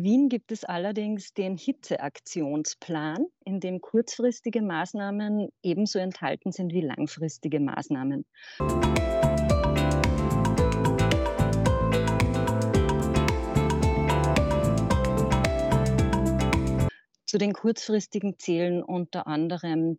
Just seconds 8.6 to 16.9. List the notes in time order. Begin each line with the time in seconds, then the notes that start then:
Already playing: D2 D3 F3 A3 C4 E4 F4 G4 A4 C5 E5
8.69 F4, low conga, cabasa
8.82 D2 C4 E4 F4 G4 A4, closed hi-hat, cabasa, low woodblock
8.96 E4 E5, finger snap, kick, closed hi-hat, cabasa
9.11 cabasa
9.21 D2 C4 E4 F4 G4 A4, low conga, cabasa, low woodblock
9.38 closed hi-hat, cabasa
9.49 C4 E4 F4 G4 A4 D5, kick, closed hi-hat, cabasa
9.64 D2, low woodblock
9.76 C4 D4 E4 F4 G4 B4, cabasa
9.91 closed hi-hat, cabasa
10.04 D2 C4 C5, finger snap, kick, closed hi-hat, cabasa, low woodblock
10.17 C4 E4 F4 G4 A4, closed hi-hat, high conga, cabasa
10.30 A1, low conga, cabasa
10.45 closed hi-hat, cabasa, low woodblock
10.57 A1 C4 E4 G4 A4 B4, kick, closed hi-hat, cabasa
10.72 finger snap, closed hi-hat
10.84 G4, low conga, cabasa, low woodblock
10.98 A1 C4 E4 G4 A4 B4, closed hi-hat, cabasa
11.11 E4 D5, finger snap, kick, closed hi-hat, cabasa
11.26 cabasa, low woodblock
11.38 A1 C4 E4 G4 A4 B4, low conga, cabasa
11.53 closed hi-hat, cabasa
11.65 C4 E4 G4 A4 B4 C5, kick, closed hi-hat, cabasa, low woodblock
11.80 A1
11.92 C4 E4 G4 A4 B4, cabasa
12.07 closed hi-hat, cabasa, low woodblock
12.20 A1 B3, finger snap, kick, closed hi-hat, cabasa
12.33 C4 E4 G4 A4 B4, closed hi-hat, cabasa
12.47 A2, cabasa, low woodblock
12.62 closed hi-hat, cabasa
12.73 D2 D3 F3 C4 E4 F4 G4 A4 E5, kick, closed hi-hat, cabasa
12.89 closed hi-hat, low woodblock
13.00 F4, low conga, cabasa
13.14 D2 C4 E4 F4 G4 A4, closed hi-hat, cabasa
13.28 E4 A4, finger snap, kick, closed hi-hat, cabasa, low woodblock
13.43 cabasa
13.54 D2 C4 E4 F4 G4 A4, low conga, cabasa
13.70 closed hi-hat, cabasa, low woodblock
13.81 C4 E4 F4 G4 A4, kick, closed hi-hat, cabasa
13.96 D2
14.08 C4 D4 E4 F4 G4 B4, cabasa, low woodblock
14.24 closed hi-hat, cabasa
14.36 D2 C4 D5, finger snap, kick, closed hi-hat, cabasa
14.50 C4 E4 F4 G4 A4, closed hi-hat, high conga, cabasa, low woodblock
14.63 A1, low conga, cabasa
14.78 closed hi-hat, cabasa
14.90 C2 C3 G3 A3 C4 D4 E4 G4 A4 C5, kick, closed hi-hat, cabasa, low woodblock
15.05 finger snap, closed hi-hat, cabasa
15.17 A4, high conga, low conga, cabasa
15.30 C2 C4 D4 E4 G4 A4, closed hi-hat, cabasa, low woodblock
15.44 G4 E5, finger snap, kick, closed hi-hat, cabasa
15.59 closed hi-hat, cabasa
15.70 C2 C4 D4 E4 G4 A4, low conga, cabasa, low woodblock
15.86 closed hi-hat, cabasa
15.98 C4 D4 E4 G4 A4, kick, closed hi-hat, cabasa
16.12 C2, closed hi-hat, high conga, cabasa, low woodblock
16.25 E4, cabasa
16.39 C4 D4 E4 G4 A4, closed hi-hat, cabasa
16.52 C2 E4, finger snap, kick, closed hi-hat, cabasa, low woodblock
16.67 closed hi-hat, cabasa
16.78 G1 C4 D4 E4 G4 A4, cabasa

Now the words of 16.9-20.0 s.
Zu den kurzfristigen zählen unter anderem